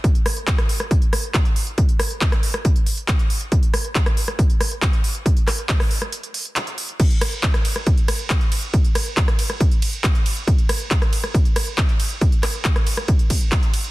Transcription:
\new DrumStaff \with { instrumentName = "Drums" } \drummode { \time 4/4 \tempo 4 = 138 <hh bd>16 hh16 <hho ss>16 hh16 <hc hh bd>16 <hh ss>16 hho16 <hh ss>16 <hh bd>16 hh16 <hho ss>16 hh16 <hc hh bd>16 hh16 hho16 hh16 | <hh bd>16 hh16 <hho ss>16 hh16 <hc hh bd>16 <hh ss>16 hho16 <hh ss>16 <hh bd>16 hh16 hho16 hh16 <hc hh bd>16 hh16 hho16 hh16 | <hh bd>16 hh16 <hho ss>16 hh16 <hc hh bd>16 <hh ss>16 hho16 <hh ss>16 <hh bd>16 hh16 <hho ss>16 hh16 <hc hh bd>16 hh16 hho16 hh16 | <hh bd>16 hh16 <hc hho ss>16 hh16 <hc hh bd>16 <hho ss>16 hho16 <hh ss>16 hh16 hh16 hho16 hh16 <hc hh>16 hh16 hho16 hh16 |
<cymc hh bd>16 hh16 <hho cymr ss>16 hh16 <hc hh bd>16 <hh ss>16 <hho cymr>16 ss16 <hh bd>16 hh16 <hho cymr ss>16 hh16 <hc hh bd>16 hh16 <hho cymr>16 hh16 | <hh bd>16 hh16 <hho cymr ss>16 hh16 <hc hh bd>16 <hh ss>16 <hho cymr>16 <hh ss>16 <hh bd>16 hh16 <hho cymr>16 hh16 <hc hh bd>16 hh16 <hho cymr>16 hh16 | <hh bd>16 hh16 <hho cymr ss>16 hh16 <hc hh bd>16 <hh ss>16 <hho cymr>16 <hh ss>16 <hh bd>16 hh16 <hho cymr ss>16 hh16 <hc hh bd>16 hh16 <hho cymr>16 hh16 | <hh bd>16 hh16 <hc hho cymr ss>16 hh16 <hc hh bd>16 <hh ss>16 <hho cymr>16 <hh ss>16 <hh bd>16 hh16 <hho bd cymr>16 hh16 <hc hh bd>16 hh16 <hho cymr>16 hh16 | }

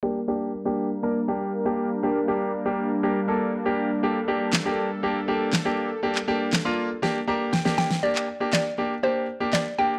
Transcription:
<<
  \new Staff \with { instrumentName = "Synth pluck" } { \time 4/4 \key g \minor \tempo 4 = 120 r1 | r1 | r1 | r2. r8 g''8 |
d''4 d''4 c''4 d''8 g''8 | }
  \new Staff \with { instrumentName = "Grand piano" } { \time 4/4 \key g \minor << { r1 | r1 | r1 | r2 r8 bes''8 g''4 |
r1 | } \\ { <bes d' g'>16 r16 <bes d' g'>8 r16 <bes d' g'>8 r16 <bes d' bes'>16 r16 <bes d' g'>8 r16 <bes d' g'>8 r16 | <bes d' g'>16 r16 <bes d' g'>8 r16 <bes d' g'>8 r16 <bes d' g'>16 r16 <bes d' a'>8 r16 <bes d' g'>8 r16 | <bes d' g'>16 r16 <bes d' g'>8 r16 <bes d' g'>8 r16 <bes d' g'>16 r16 <bes d' g'>8 r16 <bes d' g'>8 r16 | <bes d' g'>16 r16 <bes d' g'>8 r16 <bes d' f'>8 r16 <bes d' g'>16 r16 <bes d' g'>8 r16 <bes d' g'>8 r16 |
<bes d' g'>8 r16 <bes d' g'>8 r16 <bes d' g'>16 r16 <bes d' g'>8 r16 <bes d' g'>8 r16 <bes d' g'>16 r16 | } >> }
  \new Staff \with { instrumentName = "Supersaw synth" } { \time 4/4 \key g \minor << { bes'1~ | bes'1 | a'1~ | a'1 |
r1 | } \\ { <g bes d'>1~ | <g bes d'>1~ | <g bes d'>1~ | <g bes d'>1 |
r1 | } >> }
  \new DrumStaff \with { instrumentName = "Drums" } \drummode { \time 4/4 r4 r4 r4 r4 | r4 r4 r4 r4 | r4 <hc sn>4 r4 <hc sn>4 | r16 hc8. <hc sn>4 sn4 sn16 sn16 sn16 sn16 |
r16 hc8. <hc sn>4 r4 <hc sn>4 | }
>>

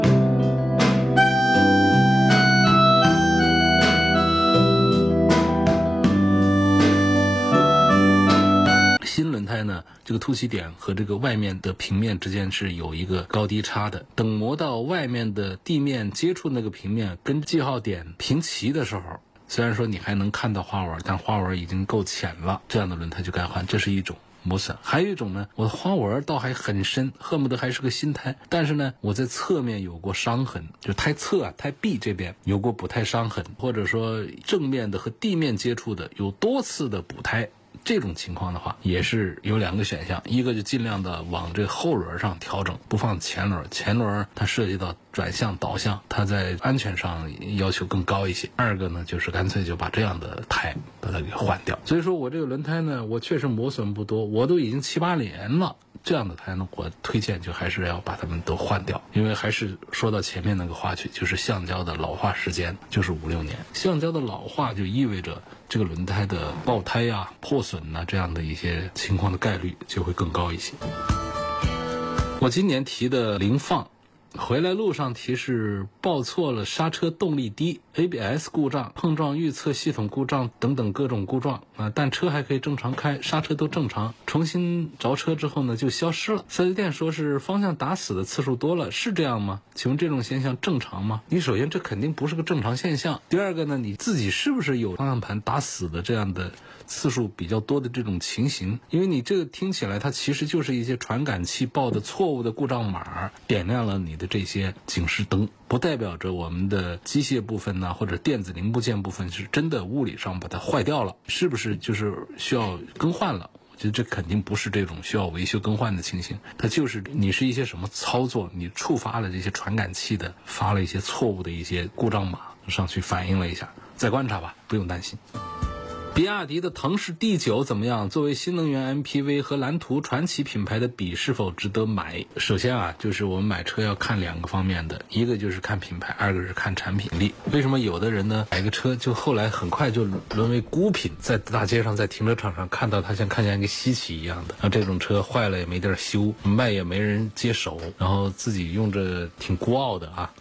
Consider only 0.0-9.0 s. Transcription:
<<
  \new Staff \with { instrumentName = "Harmonica" } { \time 4/4 \key g \major \tempo 4 = 80 r4. g''4. fis''8 e''8 | g''8 fis''4 e''4. r4 | d''2 e''8 d''8 e''8 fis''8 | }
  \new Staff \with { instrumentName = "Grand piano" } { \time 4/4 \key g \major << { r1 | r2. b''16 g''16 e''8 | r1 | } \\ { c2 <c' e' b'>2 | e2 <b e' g'>2 | g2 <d' fis' b'>2 | } >> }
  \new Staff \with { instrumentName = "Clean electric guitar" } { \time 4/4 \key g \major g16 b16 g16 e'16 b16 g16 e'16 b16 g8 g16 e'8 g16 e'16 b16 | g16 b16 g16 e'16 b16 g16 e'16 b16 g16 b16 g16 e'16 b16 g16 e'16 b16 | fis16 b8 d'16 b8 d'16 b16 fis16 b8 d'16 b8 d'16 b16 | }
  \new Staff \with { instrumentName = "Fingered electric bass" } { \clef bass \time 4/4 \key g \major c,2 g,8 c,4. | e,2 b,,8 e,4. | g,2 d,8 g,4. | }
  \new DrumStaff \with { instrumentName = "Drums" } \drummode { \time 4/4 <hh bd>8 hh8 <hh sn>8 hh8 hh8 hh8 <hh sn>8 <hh bd>8 | <hh bd>8 hh8 <hh sn>8 hh8 hh8 hh8 <hh sn>8 <hh bd>8 | <hh bd>8 hh8 <hh sn>8 hh8 hh8 hh8 <hh sn>8 <hh bd>8 | }
>>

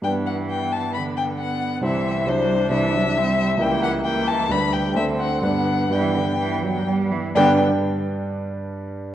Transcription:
<<
  \new Staff \with { instrumentName = "Violin" } { \time 4/4 \key g \major \tempo 4 = 131 g''8 fis''8 g''8 a''8 b''8 g''8 fis''4 | e''4 c''4 e''2 | g''8 fis''8 g''8 a''8 b''8 g''8 e''8 fis''8 | fis''4 g''2 r4 |
g''8 r2. r8 | }
  \new Staff \with { instrumentName = "Grand piano" } { \time 4/4 \key g \major <g, g d' b'>1 | <c, g e' c''>4 <c, g e' c''>4 <c, g e' c''>2 | <cis, g e' ais'>2 <d, g d' b'>4 <d, a d' c''>4 | <g, g d' b'>4 <g, g d' b'>2. |
<g, g d' b' d''>8 r2. r8 | }
  \new Staff \with { instrumentName = "Viola" } { \time 4/4 \key g \major b4 b2 b4 | c'4 d'2 c'4 | ais4 ais4 g4 c'4 | b4 b2~ b8 r8 |
b8 r2. r8 | }
  \new Staff \with { instrumentName = "Cello" } { \clef bass \time 4/4 \key g \major e2 d2 | e4 fis8 g8 e8 fis8 g4 | e4 e4 d4 d4 | d4 e8 d8 e8 fis8 g8 e8 |
d8 r2. r8 | }
>>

